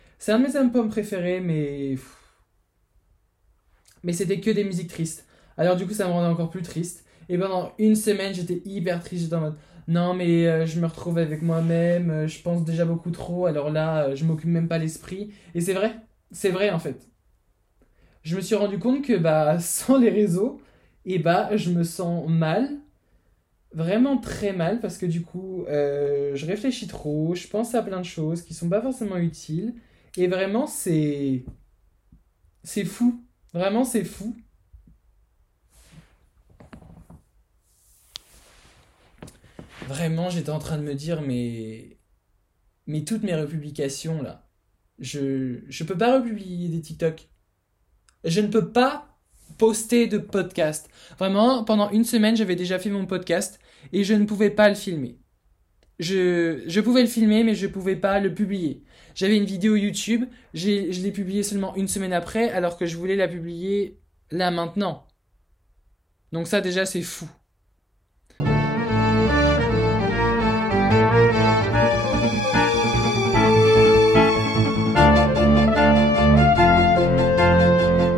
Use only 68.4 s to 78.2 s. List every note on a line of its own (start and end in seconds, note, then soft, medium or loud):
68.40 68.55 F3 soft
68.40 68.66 D4 soft
68.40 68.76 A4 soft
68.45 68.54 A1 medium
68.45 68.54 A2 medium
68.45 70.11 D3 medium
68.45 69.04 D3 medium
68.45 68.74 A3 medium
68.45 68.75 A3 medium
68.45 68.78 A4 medium
68.45 68.60 A4 medium
68.45 68.53 A4 medium
68.45 68.75 A4 medium
68.45 68.79 A4 medium
68.57 69.68 F3 soft
68.68 69.58 D4 medium
68.77 68.81 A#2 medium
68.77 68.87 A#3 medium
68.77 70.11 A4 soft
68.77 68.86 A#4 medium
68.77 68.87 A#4 medium
68.77 68.89 A#4 medium
68.77 68.87 A#4 medium
68.77 68.88 A#4 medium
68.87 69.28 A1 medium
68.87 69.28 A2 medium
68.87 69.28 A3 medium
68.87 69.48 F4 medium
68.87 69.28 A4 medium
68.87 69.27 A4 medium
68.87 69.28 A4 medium
68.87 69.29 A4 medium
68.98 69.38 D5 medium
69.08 69.28 A5 medium
69.19 70.12 F5 medium
69.27 69.59 D2 medium
69.27 69.59 D3 medium
69.27 69.58 D4 medium
69.27 69.60 D4 medium
69.27 69.41 D5 medium
69.27 69.59 D5 medium
69.27 69.62 D5 medium
69.27 69.59 D5 medium
69.27 69.59 D5 loud
69.27 70.12 A5 medium
69.39 70.49 D5 medium
69.49 70.12 F4 medium
69.58 69.64 A#2 medium
69.58 69.69 A#3 medium
69.58 69.79 D4 medium
69.58 69.69 A#4 medium
69.58 69.64 A#4 medium
69.58 69.69 A#4 medium
69.58 69.71 A#4 medium
69.68 69.99 A1 medium
69.68 70.00 A2 medium
69.68 69.88 F3 medium
69.68 69.76 A3 medium
69.68 69.99 A3 medium
69.68 69.99 A4 medium
69.68 70.01 A4 medium
69.68 70.00 A4 medium
69.68 70.02 A4 medium
69.68 69.99 A4 medium
69.80 69.99 D4 medium
69.90 70.11 F3 soft
69.99 70.04 G2 medium
69.99 70.09 G3 medium
69.99 70.05 G3 medium
69.99 70.39 D4 medium
69.99 70.09 G4 medium
69.99 70.10 G4 medium
70.08 70.39 A#1 medium
70.08 70.39 A#2 medium
70.08 71.71 A#2 medium
70.08 70.40 A#3 medium
70.08 70.39 A#4 loud
70.08 70.16 A#4 medium
70.08 70.23 A#4 medium
70.08 70.40 A#4 medium
70.08 70.43 A#4 medium
70.30 71.20 G3 medium
70.39 70.47 A1 medium
70.39 70.48 A2 medium
70.39 70.70 A3 medium
70.39 70.72 A3 medium
70.39 72.02 D4 medium
70.39 70.69 A4 medium
70.39 70.48 A4 medium
70.39 70.72 A4 medium
70.39 70.73 A4 medium
70.50 70.69 D5 medium
70.60 70.99 G4 medium
70.69 70.90 G1 medium
70.69 70.90 G2 medium
70.69 70.77 G3 medium
70.69 70.91 G3 medium
70.69 70.90 G4 medium
70.69 70.78 G4 medium
70.69 70.90 G4 medium
70.69 70.93 G4 medium
70.69 70.90 D5 medium
70.80 72.42 D6 medium
70.89 71.11 A1 medium
70.89 71.11 A2 medium
70.89 71.10 A3 medium
70.89 71.11 A4 loud
70.89 70.99 A4 medium
70.89 71.13 A4 medium
70.89 71.14 A4 medium
70.89 71.10 D5 medium
71.01 71.74 G4 medium
71.09 71.31 A#1 medium
71.09 71.31 A#2 medium
71.09 71.30 A#3 medium
71.09 71.20 A#3 medium
71.09 71.31 A#4 loud
71.09 71.31 A#4 medium
71.09 71.33 A#4 medium
71.09 71.31 A#4 medium
71.09 72.12 D5 medium
71.21 71.41 G3 medium
71.30 71.61 A1 medium
71.30 71.61 A2 medium
71.30 71.61 A3 medium
71.30 71.63 A3 medium
71.30 71.51 A#3 medium
71.30 71.62 A4 medium
71.30 71.61 A4 medium
71.30 71.61 A4 loud
71.30 71.62 A4 loud
71.30 71.62 A4 medium
71.42 71.62 G3 medium
71.52 71.81 A#3 medium
71.61 71.66 G2 medium
71.61 71.72 G3 medium
71.61 71.66 G3 medium
71.61 71.74 G3 medium
71.61 71.66 G4 medium
71.61 71.71 G4 medium
71.61 71.72 G4 medium
71.61 71.68 G4 medium
71.61 71.73 G4 medium
71.71 71.77 A#1 medium
71.71 71.76 A#2 medium
71.71 73.35 A#2 medium
71.71 71.76 D4 medium
71.71 71.86 D4 medium
71.71 72.02 D5 loud
71.71 73.29 G#5 medium
71.71 71.88 G#5 medium
71.71 71.91 A#5 medium
71.71 74.11 D6 medium
71.82 71.86 A#2 medium
71.82 72.92 A#3 medium
71.82 71.86 A#3 medium
71.92 71.97 A#1 medium
71.92 71.96 A#2 medium
71.92 71.96 G#3 medium
71.92 72.83 G#3 medium
72.02 72.06 A#2 medium
72.02 72.06 A#3 medium
72.02 73.35 D4 medium
72.02 72.13 C5 medium
72.12 72.17 A#1 medium
72.12 72.16 A#2 medium
72.12 72.16 D4 medium
72.12 72.32 D5 medium
72.12 72.27 D5 loud
72.22 72.27 A#2 medium
72.22 72.26 A#3 medium
72.22 72.62 G#4 medium
72.32 72.37 A#1 medium
72.32 72.37 A#2 medium
72.32 72.36 G#3 medium
72.32 72.52 D5 medium
72.43 72.53 C5 loud
72.43 73.35 D6 medium
72.52 72.57 A#1 loud
72.52 72.57 A#2 medium
72.52 72.68 D4 medium
72.52 72.58 D4 medium
72.52 72.83 A#4 loud
72.52 72.73 D5 medium
72.52 72.68 G#5 medium
72.52 72.73 A#5 medium
72.64 73.35 G#4 medium
72.74 72.78 A#1 medium
72.74 72.78 A#2 medium
72.74 72.78 G#3 medium
72.74 73.35 D5 medium
72.83 72.88 A#2 medium
72.83 73.03 G#3 medium
72.83 72.87 A#3 medium
72.83 73.14 G#4 loud
72.93 72.98 A#1 medium
72.93 72.98 A#2 loud
72.93 73.12 A#3 medium
72.93 72.97 D4 medium
73.03 73.08 A#2 medium
73.03 73.23 G#3 medium
73.03 73.07 A#3 medium
73.13 73.18 A#1 medium
73.13 73.18 A#2 medium
73.13 73.17 G#3 medium
73.13 73.35 A#3 medium
73.13 73.34 G4 loud
73.24 73.28 A#2 medium
73.24 73.36 G#3 medium
73.24 73.28 A#3 medium
73.33 73.38 A1 loud
73.33 74.97 A2 medium
73.33 73.38 A2 medium
73.33 73.48 C#4 medium
73.33 73.37 E4 loud
73.33 74.56 A4 loud
73.33 73.48 E5 medium
73.33 73.52 A5 medium
73.33 74.93 A5 medium
73.44 73.48 A2 medium
73.44 74.53 E3 medium
73.44 73.48 C#4 medium
73.54 73.59 A1 medium
73.54 73.58 A2 medium
73.54 74.45 A3 medium
73.54 73.59 A3 medium
73.64 73.68 A2 medium
73.64 73.68 C#4 medium
73.64 74.97 E4 medium
73.74 73.79 A1 loud
73.74 73.78 A2 loud
73.74 73.79 E4 medium
73.74 74.34 C#5 medium
73.84 73.88 A2 medium
73.84 73.88 C#4 medium
73.84 74.24 A4 medium
73.94 73.98 A1 medium
73.94 73.98 A2 medium
73.94 73.99 A3 medium
73.94 74.13 E5 medium
74.05 74.98 C#6 medium
74.14 74.19 A1 loud
74.14 74.19 A2 medium
74.14 74.29 C#4 medium
74.14 74.19 E4 medium
74.14 74.97 E5 medium
74.14 74.29 E5 medium
74.14 74.34 A5 medium
74.14 74.96 C#6 medium
74.25 75.35 A4 medium
74.35 74.40 A1 medium
74.35 74.39 A2 medium
74.35 74.39 A3 medium
74.35 74.97 C#5 medium
74.45 74.49 A2 medium
74.45 74.63 A3 medium
74.45 74.49 C#4 medium
74.55 74.59 A1 loud
74.55 74.59 A2 loud
74.55 74.74 E3 medium
74.55 74.59 E4 medium
74.65 74.69 A2 medium
74.65 74.85 A3 medium
74.65 74.69 C#4 medium
74.75 74.80 A1 medium
74.75 74.79 A2 medium
74.75 74.97 E3 medium
74.75 74.79 A3 medium
74.85 74.90 A2 medium
74.85 75.15 A3 medium
74.85 74.89 C#4 medium
74.95 75.31 D2 medium
74.95 75.31 D2 loud
74.95 75.52 D3 medium
74.95 76.59 D3 medium
74.95 75.10 D4 medium
74.95 75.03 F4 medium
74.95 75.24 D5 loud
74.95 75.09 F5 medium
74.95 75.04 F5 medium
74.95 75.14 A5 medium
74.95 75.04 A5 medium
75.06 76.17 D4 medium
75.15 76.06 A3 medium
75.15 75.24 F4 medium
75.15 75.24 F5 medium
75.15 75.23 A5 medium
75.26 75.45 F4 medium
75.26 75.36 C5 loud
75.35 75.71 D2 medium
75.35 75.72 D2 medium
75.35 75.43 F4 medium
75.35 75.87 A4 medium
75.35 75.66 D5 loud
75.35 75.44 F5 medium
75.35 75.43 A5 medium
75.46 75.96 F4 medium
75.55 75.63 F4 medium
75.55 75.64 F5 medium
75.55 75.76 F5 medium
75.55 75.65 A5 medium
75.66 75.76 E5 loud
75.66 77.17 A5 medium
75.75 76.12 D2 medium
75.75 75.90 D4 medium
75.75 75.84 F4 medium
75.75 76.36 D5 loud
75.75 75.83 F5 medium
75.75 75.91 F5 medium
75.75 77.07 F5 medium
75.75 75.84 A5 medium
75.75 75.95 A5 medium
75.88 76.86 A4 medium
75.95 76.04 F4 medium
75.95 76.77 F4 medium
75.95 76.03 F5 medium
75.95 76.05 A5 medium
76.07 76.27 A3 medium
76.15 76.52 D2 medium
76.15 76.37 D4 medium
76.15 76.24 F4 medium
76.15 76.23 F5 medium
76.15 76.25 A5 medium
76.28 76.47 A3 medium
76.35 76.59 D4 medium
76.35 76.44 F4 medium
76.35 76.55 F5 loud
76.35 76.45 F5 medium
76.35 76.45 A5 medium
76.48 76.66 A3 medium
76.55 76.93 F1 medium
76.55 76.93 F2 medium
76.55 78.17 F3 medium
76.55 76.64 F4 medium
76.55 76.71 F4 medium
76.55 76.63 F5 medium
76.55 76.96 F5 loud
76.55 76.71 F5 medium
76.55 76.76 A5 medium
76.55 76.66 A5 medium
76.68 77.77 A3 medium
76.76 76.84 F4 medium
76.76 76.96 F4 medium
76.76 76.84 F5 medium
76.76 76.87 A5 medium
76.87 77.57 A4 medium
76.96 77.33 F1 medium
76.96 77.34 F2 medium
76.96 77.04 F4 medium
76.96 77.67 F4 medium
76.96 78.17 C5 loud
76.96 77.04 F5 medium
76.96 77.07 A5 medium
77.08 77.27 F5 medium
77.17 77.25 F4 medium
77.17 77.26 F5 medium
77.17 77.36 A5 medium
77.17 77.27 A5 medium
77.28 77.47 F5 medium
77.38 77.74 F1 medium
77.38 77.74 F2 medium
77.38 77.52 F4 medium
77.38 77.46 F4 medium
77.38 77.46 F5 medium
77.38 77.53 F5 medium
77.38 78.17 A5 medium
77.38 77.57 A5 medium
77.38 77.47 A5 medium
77.48 78.17 F5 medium
77.58 77.66 F4 medium
77.58 78.17 A4 medium
77.58 77.67 F5 medium
77.58 77.68 A5 medium
77.68 77.87 F4 medium
77.78 78.15 F1 medium
77.78 78.15 F2 medium
77.78 77.97 A3 medium
77.78 77.86 F4 medium
77.78 77.86 F5 medium
77.78 77.87 A5 medium
77.88 78.07 F4 medium
77.98 78.17 A3 medium
77.98 78.06 F4 medium
77.98 78.07 F5 medium
77.98 78.07 A5 medium
78.08 78.17 F4 medium